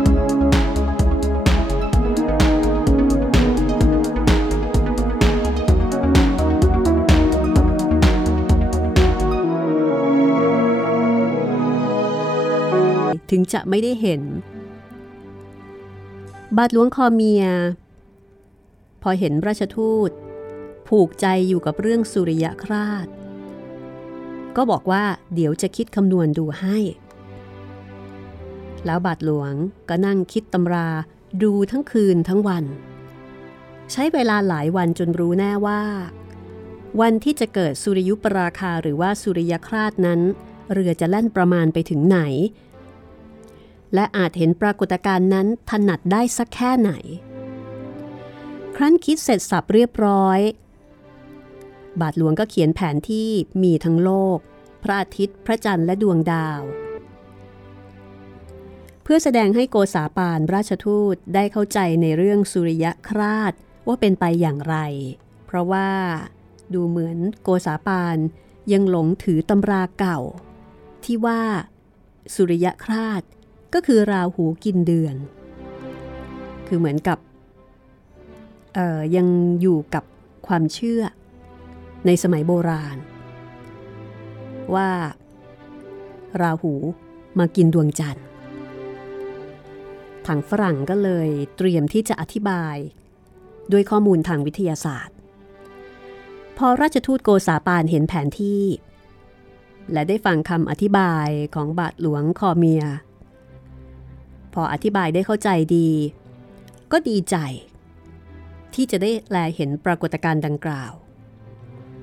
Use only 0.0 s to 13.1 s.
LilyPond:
<<
  \new Staff \with { instrumentName = "String machine" } { \time 4/4 \key gis \minor \tempo 4 = 128 r1 | r1 | r1 | r1 |
r1 | <ais' cis'' e'' cis'''>1 | <b' dis'' gis'' dis'''>1 | }
  \new Staff \with { instrumentName = "Analog synth lead" } { \time 4/4 \key gis \minor cis'2 r2 | r8 dis'4. cis'4 b8 dis'8~ | dis'4. r2 r8 | r8 cis'4 dis'8 fis'8 e'8 dis'4 |
dis'2 r4 fis'8.~ fis'32 fis'32 | e'8 dis'8 cis'4 ais4 ais4 | b2 r4 fis'8 fis'8 | }
  \new Staff \with { instrumentName = "Analog polysynth" } { \time 4/4 \key gis \minor <gis cis' e' gis'>1 | <ais b dis' gis'>1~ | <ais b dis' gis'>1 | <fis ais dis' fis'>1~ |
<fis ais dis' fis'>1 | <e ais cis' e' ais'>1 | <dis gis b dis' gis'>1 | }
  \new Staff \with { instrumentName = "Synth arpeggio sound" } { \time 4/4 \key gis \minor gis16 cis'16 gis16 cis'16 gis'16 e'16 gis16 gis'16 gis16 cis'16 gis16 cis'16 gis'16 e'16 gis'16 e'''16 | ais16 b16 ais16 b16 gis'16 dis'16 ais16 gis'16 ais16 b16 ais16 b16 gis'16 dis'16 gis'16 dis''16 | ais16 b16 ais16 b16 gis'16 dis'16 ais16 gis'16 ais16 b16 ais16 b16 gis'16 dis'16 gis'16 dis''16 | fis16 ais16 fis16 ais16 fis'16 dis'16 fis16 fis'16 fis16 ais16 fis16 ais16 fis'16 dis'16 fis'16 dis'''16 |
fis16 ais16 fis16 ais16 fis'16 dis'16 fis16 fis'16 fis16 ais16 fis16 ais16 fis'16 dis'16 fis'16 dis'''16 | r1 | r1 | }
  \new Staff \with { instrumentName = "Analog synth bass" } { \clef bass \time 4/4 \key gis \minor cis,8 r16 cis,8 r16 cis,8 cis,8 cis,8 cis,8 fis,,8 | gis,,8 r16 gis,,8 r16 gis,,8 gis,,8 gis,,8 gis,,8 fis,,8 | gis,,8 r16 gis,,8 r16 gis,,8 gis,,8 gis,,8 gis,,8 cis,8 | dis,8 r16 dis,8 r16 dis,8 dis,8 dis,8 dis,8 cis,8 |
dis,8 r16 dis,8 r16 dis,8 dis,8 dis,8 dis,8 gis,,8 | r1 | r1 | }
  \new DrumStaff \with { instrumentName = "Drums" } \drummode { \time 4/4 <hh bd>8 hh8 <hh bd sn>8 hh8 <hh bd>8 hh8 <hh bd sn>8 hh8 | <hh bd>8 hh8 <hh bd sn>8 hh8 <hh bd>8 hh8 <hh bd sn>8 hh8 | <hh bd>8 hh8 <hh bd sn>8 hh8 <hh bd>8 hh8 <hh bd sn>8 hh8 | <hh bd>8 hh8 <hh bd sn>8 hh8 <hh bd>8 hh8 <hh bd sn>8 hh8 |
<hh bd>8 hh8 <hh bd sn>8 hh8 <hh bd>8 hh8 <hh bd sn>8 hh8 | r4 r4 r4 r4 | r4 r4 r4 r4 | }
>>